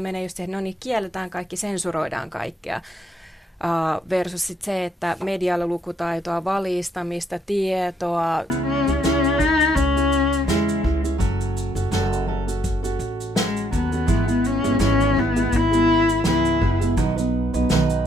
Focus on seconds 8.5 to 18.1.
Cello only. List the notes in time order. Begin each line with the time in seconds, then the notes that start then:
Already playing: B3
8.67 C#4
9.03 C#4
9.39 D#4
9.75 C#4
10.48 G#3
13.37 G#3
13.74 B3
14.47 C#4
14.82 C#4
15.19 B3
15.56 E4
16.28 E4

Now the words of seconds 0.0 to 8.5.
menee just siihen, no niin, kielletään kaikki, sensuroidaan kaikkea versus sit se, että medialla lukutaitoa, valistamista, tietoa,